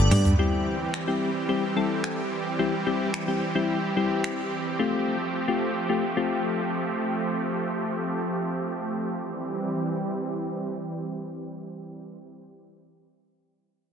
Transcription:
Already playing: D3 A3 B3 D4 G4 A4 D5
0.11 G2 G3, mid tom, open hi-hat
0.25 floor tom, shaker
0.39 E3 G3 C4 E4 G4
0.94 finger snap
1.07 G3 C4 E4 G4
1.49 G3 C4 E4 G4
1.76 G3 C4 E4 A4
2.04 finger snap
2.59 G3 C4 E4 G4
2.86 G3 C4 E4 G4
3.14 finger snap
3.28 G3 C4 E4 G4
3.55 G3 C4 E4 G4
3.96 G3 C4 E4 G4
4.24 finger snap
4.79 F3 A3 C4 F4 G4
5.48 A3 C4 F4 G4
5.89 A3 C4 F4 G4
6.17 A3 C4 F4 G4
9.20 E3 G3 C4 G4

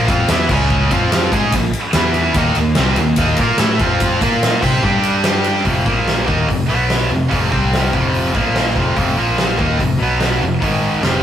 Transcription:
0.08 F2 F3 C4 F4, kick, ride
0.28 E2 E3 B3 E4, snare, ride
0.49 C#2 C#3 G#3 C#4, kick, crash
0.61 snare
0.70 kick
0.90 F2 F3 C4 F4, kick, ride
1.12 snare, ride
1.31 G#2 G#3 D#4 G#4, kick, ride
1.51 A#1 A#2 F3, kick, ride
1.73 ride
1.93 E2 E3 B3 E4, snare, ride
2.14 ride
2.34 D#2 D#3 A#3 D#4, kick, ride
2.55 D#2 D#3 A#3, ride
2.75 C2 C3 G3 C4, snare, ride
2.96 D#2 D#3 A#3, ride
3.16 D#2 D#3 A#3 D#4, kick, ride
3.37 A#2 A#3 F4 A#4, kick, ride
3.58 A2 A3 E4 A4, snare, ride
3.79 F2 F3 C4 F4, kick, ride
4.00 kick, ride
4.20 A#2 A#3 F4 A#4, kick, ride
4.43 snare, ride
4.62 C3 C4 G4 C5, kick, crash
4.83 G2 G3 D4 G4, kick
5.03 ride
5.24 snare, ride
5.44 ride
5.55 snare
5.65 F1 F2 C3 F3, kick, open hi-hat
5.86 A#1 A#2 F3 A#3, kick
6.08 snare, open hi-hat
6.28 D#2 D#3 A#3 D#4, kick
6.48 F1 F2 C3, kick, open hi-hat
6.68 B1 B2 F#3 B3
6.90 snare, open hi-hat
7.10 F1 F2 C3
7.30 F1 F2 C3 F3, kick, open hi-hat
7.52 C2 C3 G3 C4, kick
7.73 snare, open hi-hat
7.93 F1 F2 C3 F3, kick
8.14 open hi-hat
8.34 A#1 A#2 F3 A#3, kick
8.56 snare, open hi-hat
8.75 F1 F2 C3 F3, kick
8.96 F1 F2 C3 F3, kick, open hi-hat
9.16 A#1 A#2 F3 A#3
9.38 snare, open hi-hat
9.57 D#2 D#3 A#3 D#4, kick
9.79 F1 F2 C3, kick, open hi-hat
9.98 B1 B2 F#3 B3
10.02 B2
10.20 snare, open hi-hat
10.40 F1 F2 C3
10.60 G#1 G#2 D#3 G#3, kick, open hi-hat
11.03 F1 F2 C3 F3, snare, open hi-hat

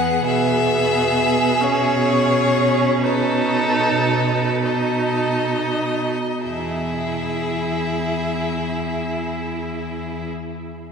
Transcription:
Already playing: E2 B3 G#4 F#5
0.25 B2 B3 G#4 E5
1.61 C#4 C#5
3.04 D#4 A4 B4
4.65 D#4 A4 D#5
6.45 E2 E4 G#4 E5

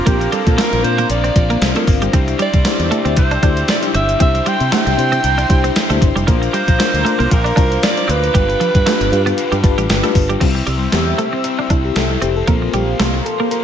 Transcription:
Already playing: C4 D4 F4 A#4 C5 F5 A#5 D6
0.05 A#1 A#2 F3 A#3 C4 D4 F4 G4 A#4, kick, closed hi-hat
0.21 muted clean electric guitar stroke, closed hi-hat
0.32 F3 G3 A#3 A4, closed hi-hat
0.47 A#2, kick, closed hi-hat
0.57 A3 C4 D4 F4 A#4, snare, closed hi-hat, tambourine
0.72 A#1, muted clean electric guitar stroke, closed hi-hat
0.83 A#2 C4 D4 F4 A#4 C5, closed hi-hat
0.98 A#3, closed hi-hat
1.08 A#1 A#2 F3 D5, closed hi-hat
1.15 A#3
1.24 C4, closed hi-hat
1.35 A#1 C4 D4 F4 C5, muted clean electric guitar stroke, kick, closed hi-hat
1.50 A#3, closed hi-hat
1.62 C2, snare, closed hi-hat, tambourine
1.74 A3 C4 D4 F4 A#4, closed hi-hat
1.87 G1, muted clean electric guitar stroke, kick, open hi-hat
2.02 G3, closed hi-hat
2.12 C2 C3 G3 C4 D4 E4 G4 C5 E5 G5, kick, closed hi-hat
2.28 muted clean electric guitar stroke, closed hi-hat
2.39 G3 C4 D5, closed hi-hat
2.53 C2, kick, closed hi-hat
2.64 D4 E4 G4 C5, muted clean electric guitar stroke, snare, closed hi-hat, tambourine
2.79 E2, closed hi-hat
2.90 A3 D4 E4 G4 C5, closed hi-hat
3.05 D2 C4, closed hi-hat
3.16 C2 C3 G3 C5, muted clean electric guitar stroke, kick, closed hi-hat
3.22 C4
3.31 D4, closed hi-hat
3.42 D2 D4 E4 G4 D5, kick, closed hi-hat
3.57 closed hi-hat
3.68 D5, snare, closed hi-hat, tambourine
3.82 D4 E4 G4 C5, closed hi-hat
3.95 G1 C4 E5, closed hi-hat
4.09 closed hi-hat
4.20 C2 C3 G3 C4 D4 E4 G4 C5 E5 C6, kick, closed hi-hat
4.35 muted clean electric guitar stroke, closed hi-hat
4.45 G3 C4 G5, closed hi-hat
4.60 C3, closed hi-hat
4.72 A3 D4 E4 G4 C5 G5, snare, closed hi-hat, tambourine
4.86 C2, muted clean electric guitar stroke, closed hi-hat
4.98 C3 D4 E4 G4 C5, closed hi-hat
5.12 C4, closed hi-hat
5.22 C2 C3 G3, closed hi-hat
5.29 C4
5.38 D4, closed hi-hat
5.49 C2 D4 E4 G4 C5, muted clean electric guitar stroke, kick, closed hi-hat
5.64 C4, closed hi-hat
5.76 snare, closed hi-hat, tambourine
5.89 D2 A3 D4 E4 G4 C5, closed hi-hat
6.01 G1, muted clean electric guitar stroke, kick, closed hi-hat
6.16 F1 G3, closed hi-hat
6.27 A#1 A#2 F3 A#3 D4 F4 A#4 C5 F5 A#5 D6, kick, closed hi-hat
6.42 muted clean electric guitar stroke, closed hi-hat
6.53 F3 G3 A#3 C5, closed hi-hat
6.68 A#1, kick, closed hi-hat
6.79 D4 F4 A#4 C5, muted clean electric guitar stroke, snare, closed hi-hat, tambourine
6.94 D2, closed hi-hat
7.05 A3 D4 F4 A#4 C5, closed hi-hat
7.19 C2 A#3, closed hi-hat
7.29 A#1 A#2 A#4, muted clean electric guitar stroke, kick, closed hi-hat
7.33 F3 A#3
7.44 D4, closed hi-hat
7.56 C2 D4 F4 A#4 C5, kick, closed hi-hat
7.72 closed hi-hat
7.83 D5, snare, closed hi-hat, tambourine
7.96 D4 F4 A#4 C5, closed hi-hat
8.08 D2 C4 B4, closed hi-hat
8.24 closed hi-hat
8.34 G1 G2 D3 G3 D4 F4 G4 B4 G5, kick, closed hi-hat
8.49 muted clean electric guitar stroke, closed hi-hat
8.60 D3 F3 G3, closed hi-hat
8.75 G2, kick, closed hi-hat
8.86 A3 D4 F4 G4 B4, snare, closed hi-hat, tambourine
9.00 G1, muted clean electric guitar stroke, closed hi-hat
9.12 G2 D4 F4 G4 B4, closed hi-hat
9.26 B3, closed hi-hat
9.36 G2 D3, closed hi-hat
9.43 G3
9.52 G2 G3, closed hi-hat
9.63 G1 D4 F4 G4 B4 A5, muted clean electric guitar stroke, kick, closed hi-hat
9.78 A1 G3, closed hi-hat
9.89 G1 G5, snare, closed hi-hat, tambourine
10.03 A3 D4 F4 G4 B4, closed hi-hat
10.15 G1, muted clean electric guitar stroke, kick, open hi-hat
10.29 G3, closed hi-hat
10.40 C2 C3 G3 C4 E4 C5 E5 G5 E6, kick, closed hi-hat, crash
10.45 C4
10.55 muted clean electric guitar stroke
10.67 C2 G3, closed hi-hat
10.92 E2 G4, muted clean electric guitar stroke, snare, closed hi-hat
11.18 A3, closed hi-hat
11.33 C4
11.44 C3 G3 C4, muted clean electric guitar stroke, closed hi-hat
11.59 D4
11.70 C2 D4 E4, kick, closed hi-hat
11.85 G4
11.96 C2 C3 G3 C4 A4, snare, closed hi-hat
12.22 F1 C4 G4, closed hi-hat
12.37 A4
12.47 A#1 A#2 F3 A#3 C4 F4 C5 F5 C6, kick, closed hi-hat
12.52 A#3
12.62 muted clean electric guitar stroke
12.73 A#1 G3 G4, closed hi-hat
13.00 C2 A3, snare, closed hi-hat
13.14 muted clean electric guitar stroke
13.25 A4, closed hi-hat
13.40 A#3
13.50 A#2 F3 A#3 A#4, closed hi-hat

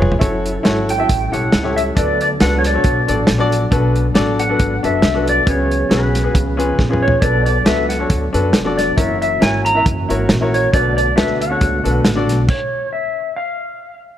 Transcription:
Already playing: F1 F4 G#4 B4 C#5 G#5
0.02 mid tom
0.12 floor tom
0.19 F#1 F#3 C#4 E4 F#4 A4 C#5, kick, closed hi-hat
0.46 closed hi-hat
0.63 G#1 E4 F#4 A4 C#5, snare, closed hi-hat
0.89 G5, closed hi-hat
0.98 E4 F#4 A4 E5
1.08 A1 A2 G3, kick, closed hi-hat
1.32 B1 E4 G4 A4 C#5 F#5, closed hi-hat
1.52 C#2, snare, closed hi-hat
1.64 E4 G4 A4 C#5
1.76 E5, closed hi-hat
1.95 D2 D3 F#3 B3 D4 F#4 A4 B4 D5, kick, closed hi-hat
2.21 D5, closed hi-hat
2.40 C#2 D4 F#4 A4 B4 F#5, snare, closed hi-hat
2.59 C#5
2.64 D5, snare, closed hi-hat
2.74 D4 F#4 A4 C#5
2.84 B1, kick, closed hi-hat
3.07 A1 D4 F#4 A4 D5, closed hi-hat
3.27 A#1, snare, closed hi-hat
3.38 D4 F#4 A4 D5
3.52 closed hi-hat
3.71 B1 B2 D4 F#4 A4 B4, kick, closed hi-hat
3.96 closed hi-hat
4.14 A1 D4 F#4 A4 D5, snare, closed hi-hat
4.39 F#5, closed hi-hat
4.49 D4 F#4 A4 B4
4.59 G#1, kick, closed hi-hat
4.83 F#1 D4 F#4 A4 B4 E5, closed hi-hat
5.02 C2, snare, closed hi-hat
5.14 D4 F#4 A4 B4
5.28 D5, closed hi-hat
5.46 C#2 C#3 C#4 F#4 G#4 B4 C#5, kick, closed hi-hat
5.71 closed hi-hat
5.89 B1 C#4 F#4 G#4 B4, snare, closed hi-hat
6.15 snare, closed hi-hat
6.23 C#4 F#4 G#4 B4
6.34 C#2 C#3 F3, kick, closed hi-hat
6.57 C#4 F4 G#4 B4, closed hi-hat
6.79 A#1, kick, snare
6.89 C#4 F4 G#4 B4
6.93 mid tom
7.03 C#5
7.08 floor tom
7.21 B1 B2 F#3 B3 D4 F#4 A4 B4 D5, kick, closed hi-hat
7.46 D5, closed hi-hat
7.65 C#2 D4 F#4 A4 B4 E5, snare, closed hi-hat
7.89 F#5, snare, closed hi-hat
7.99 D4 F#4 A4 C#5
8.10 D2, kick, closed hi-hat
8.33 F#2 D4 F#4 A4 B4, closed hi-hat
8.53 F1, snare, closed hi-hat
8.64 D4 F#4 A4 D5
8.77 D5, snare, closed hi-hat
8.96 F#1 E3 A#3 C#4 E4 F#4 A#4 C#5 E5, kick, closed hi-hat
9.22 E5, closed hi-hat
9.40 G#1 E4 F#4 A#4 C#5 G#5, snare, closed hi-hat
9.65 A#5, closed hi-hat
9.75 E4 F#4 A#4 E5
9.86 F#1, kick, closed hi-hat
10.09 G#1 E4 F#4 A#4 C#5, closed hi-hat
10.29 A#1, snare, closed hi-hat
10.41 E4 F#4 A#4 C#5
10.54 C#5, closed hi-hat
10.72 B1 B2 D3 A3 B3 D4 F#4 A4 B4 D5, kick, closed hi-hat
10.97 D5, closed hi-hat
11.16 D2 D4 F#4 A4 B4 E5, snare, closed hi-hat
11.41 F#5, closed hi-hat
11.50 D4 F#4 A4 C#5
11.61 C#2, kick, closed hi-hat
11.84 B1 D4 F#4 A4 B4, closed hi-hat
12.05 A1, snare, closed hi-hat
12.16 D4 F#4 A4 D5
12.29 B1, snare, closed hi-hat
12.48 C#5, kick, crash
12.93 E5
13.36 F5

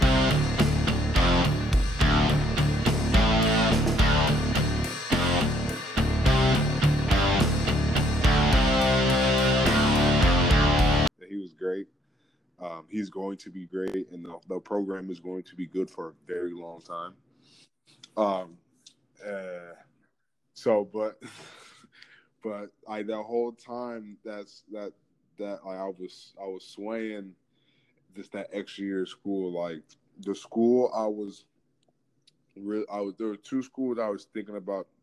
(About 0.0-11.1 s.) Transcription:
0.02 C2 C3, kick, crash
0.30 D1 D2, crash
0.59 D1 D2, snare, crash
0.88 D1 D2, crash
1.16 F1 F2, kick, crash
1.44 D1 D2, crash
1.73 kick, crash
2.01 D1 D2, kick, crash
2.29 D1 D2, crash
2.57 D1 D2, crash
2.85 D1 D2, snare, crash
3.14 A1 A2, kick, crash
3.42 crash
3.71 D1 D2, snare
3.86 snare
3.99 D1 D2, kick, crash
4.27 D1 D2, crash
4.55 D1 D2, crash
4.84 crash
5.12 F1 F2, snare, crash
5.41 D1 D2, crash
5.69 crash
5.97 D1 D2, crash
6.26 C2 C3, kick, crash
6.54 D1 D2, crash
6.83 D1 D2, crash
7.11 G1 G2, kick, crash
7.39 D1 D2, snare, crash
7.67 D1 D2, crash
7.95 D1 D2, crash
8.24 D1 D2, kick, crash
8.53 C2 C3, kick, crash
8.81 crash
9.10 crash
9.38 crash
9.65 D1 D2, snare, crash
9.95 crash
10.23 F1 F2, kick, crash
10.51 D1 D2, kick, crash
10.79 kick, crash

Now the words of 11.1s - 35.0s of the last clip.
That he was great. Um, he's going to be great, and the, the program is going to be good for a very long time. Um, uh, so, but but I the whole time that's that that like, I was I was swaying just that extra year of school. Like the school I was real I was there were two schools I was thinking about